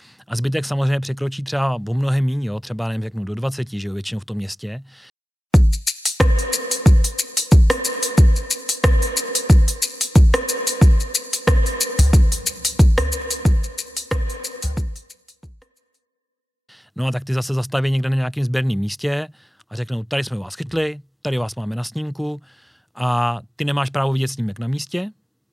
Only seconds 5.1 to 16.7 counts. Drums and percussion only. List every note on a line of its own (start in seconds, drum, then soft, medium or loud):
5.54 kick loud
5.54 shaker soft
5.73 shaker soft
5.87 shaker medium
6.05 open hi-hat medium
6.05 shaker soft
6.20 kick loud
6.20 cross-stick medium
6.20 shaker soft
6.39 open hi-hat soft
6.39 shaker soft
6.53 shaker medium
6.71 open hi-hat medium
6.71 shaker soft
6.86 kick loud
6.86 shaker soft
7.04 open hi-hat soft
7.04 shaker soft
7.19 shaker medium
7.37 open hi-hat medium
7.37 shaker soft
7.52 kick loud
7.52 shaker soft
7.70 cross-stick medium
7.70 open hi-hat soft
7.70 shaker soft
7.85 shaker medium
8.03 open hi-hat medium
8.03 shaker soft
8.18 kick loud
8.18 shaker soft
8.36 shaker soft
8.51 shaker medium
8.69 open hi-hat medium
8.69 shaker soft
8.84 kick loud
8.84 cross-stick medium
8.84 shaker soft
9.02 open hi-hat soft
9.02 shaker soft
9.17 shaker medium
9.35 open hi-hat medium
9.35 shaker soft
9.50 kick loud
9.50 shaker soft
9.68 open hi-hat soft
9.68 shaker soft
9.83 shaker medium
10.01 open hi-hat medium
10.01 shaker soft
10.16 kick loud
10.16 shaker soft
10.34 cross-stick medium
10.34 open hi-hat soft
10.34 shaker soft
10.49 shaker medium
10.67 open hi-hat medium
10.67 shaker soft
10.81 kick loud
10.81 shaker soft
11.00 shaker soft
11.15 shaker medium
11.33 open hi-hat soft
11.33 shaker soft
11.47 kick loud
11.47 cross-stick medium
11.47 shaker soft
11.66 open hi-hat soft
11.66 shaker soft
11.81 shaker medium
11.99 open hi-hat medium
11.99 udu loud
11.99 shaker soft
12.13 kick loud
12.13 shaker soft
12.32 open hi-hat soft
12.32 shaker soft
12.47 shaker medium
12.65 open hi-hat medium
12.65 shaker soft
12.79 kick loud
12.79 shaker soft
12.98 cross-stick medium
12.98 open hi-hat soft
12.98 udu medium
12.98 shaker soft
13.12 shaker medium
13.31 open hi-hat medium
13.31 shaker soft
13.45 kick loud
13.45 shaker soft
13.64 shaker soft
13.78 shaker medium
13.97 open hi-hat medium
13.97 shaker soft
14.11 kick loud
14.11 cross-stick medium
14.11 shaker soft
14.30 open hi-hat soft
14.30 shaker soft
14.44 shaker medium
14.62 open hi-hat medium
14.62 udu medium
14.62 shaker soft
14.77 kick loud
14.77 shaker soft
14.96 open hi-hat soft
14.96 shaker soft
15.10 shaker medium
15.28 open hi-hat soft
15.28 shaker soft
15.43 kick loud
15.43 shaker soft
15.62 cross-stick medium
15.62 open hi-hat soft
15.62 shaker soft
15.77 shaker medium
15.94 open hi-hat medium
15.94 shaker soft